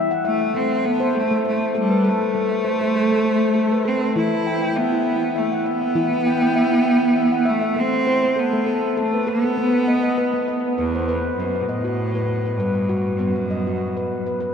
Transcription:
Already playing: G5
0.11 F#5
0.25 A3 E5
0.41 E5
0.55 A3 C4
0.85 B3 A4
1.00 C5
1.15 A3 A4
1.31 A3
1.45 A3 C5
1.75 G3 A4
1.90 B4
2.04 A4
2.09 A3
2.20 A4
2.35 A3
2.65 C5
2.81 C5
2.96 A4
3.12 A3
3.25 C5
3.55 A4
3.72 B4
3.85 C4 A4
4.02 A4
4.16 E3 E4
4.47 G5
4.62 G5
4.76 B3 E5
4.92 E4
5.36 A3 E5
5.52 F#5
5.66 B3 E5
5.81 E5
5.95 E3 E4
6.26 G5
6.42 G5
6.56 E5
6.72 E4
6.86 G5
7.16 E5
7.32 F#5
7.45 A3 E5
7.61 E5
7.76 A3 C4
8.07 C5
8.23 C5
8.36 B3 A4
8.53 A3
8.66 A4
8.97 A3 A4
9.13 B4
9.27 B3 A4
9.44 A4
9.57 B3
9.88 D#5
10.03 D#5
10.18 B4
10.34 B3
10.48 D#5
10.78 E2 B4
10.95 C5
11.08 B4
11.36 F#2 B3
11.55 B4
11.60 B2
11.66 A2 D#5
11.84 F#4
12.15 B4
12.46 B4
12.56 G2 B4
12.75 B4
12.89 F#4
13.16 G2 B3
13.27 F#2
13.36 B4
13.50 D#5
13.67 F#4
13.97 B4
14.26 B4
14.40 B4

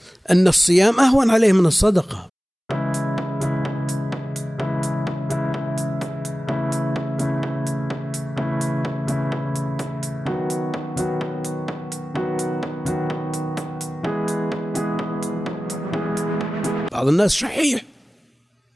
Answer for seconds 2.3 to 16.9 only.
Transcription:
2.69 C#3 E3 G#3 E4, kick
2.94 open hi-hat
3.18 kick
3.40 C#3 E3 G#3 E4, open hi-hat
3.65 kick
3.89 open hi-hat
4.12 kick
4.36 open hi-hat
4.58 C#3 E3 G#3 E4, kick
4.83 open hi-hat
5.07 kick
5.29 C#3 E3 G#3 E4, open hi-hat
5.54 kick
5.78 open hi-hat
6.01 kick, open hi-hat
6.25 open hi-hat
6.47 C#3 E3 A3 E4, kick
6.72 open hi-hat
6.96 kick
7.18 C#3 E3 A3 E4, open hi-hat
7.43 kick
7.67 open hi-hat
7.90 kick
8.14 open hi-hat
8.36 C#3 E3 A3 E4, kick
8.61 open hi-hat
8.85 kick
9.07 C#3 E3 A3 E4, open hi-hat
9.32 kick
9.56 open hi-hat
9.79 kick, open hi-hat
10.03 open hi-hat
10.25 D#3 F#3 B3 F#4, kick
10.50 open hi-hat
10.74 kick
10.96 D#3 F#3 B3 F#4, open hi-hat
11.21 kick
11.45 open hi-hat
11.68 kick
11.92 open hi-hat
12.14 D#3 F#3 B3 F#4, kick
12.39 open hi-hat
12.63 kick
12.85 D#3 F#3 B3 F#4, open hi-hat
13.10 kick
13.34 open hi-hat
13.57 kick, open hi-hat
13.81 open hi-hat
14.03 E3 G#3 B3 G#4, kick, riser
14.28 open hi-hat
14.52 kick
14.74 E3 G#3 B3 G#4, open hi-hat
14.99 kick
15.23 open hi-hat
15.46 kick
15.70 open hi-hat
15.92 E3 G#3 B3 G#4, kick
16.17 open hi-hat
16.41 kick
16.63 E3 G#3 B3 G#4, open hi-hat

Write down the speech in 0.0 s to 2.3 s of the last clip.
أن الصيام أهون عليه من الصدقة.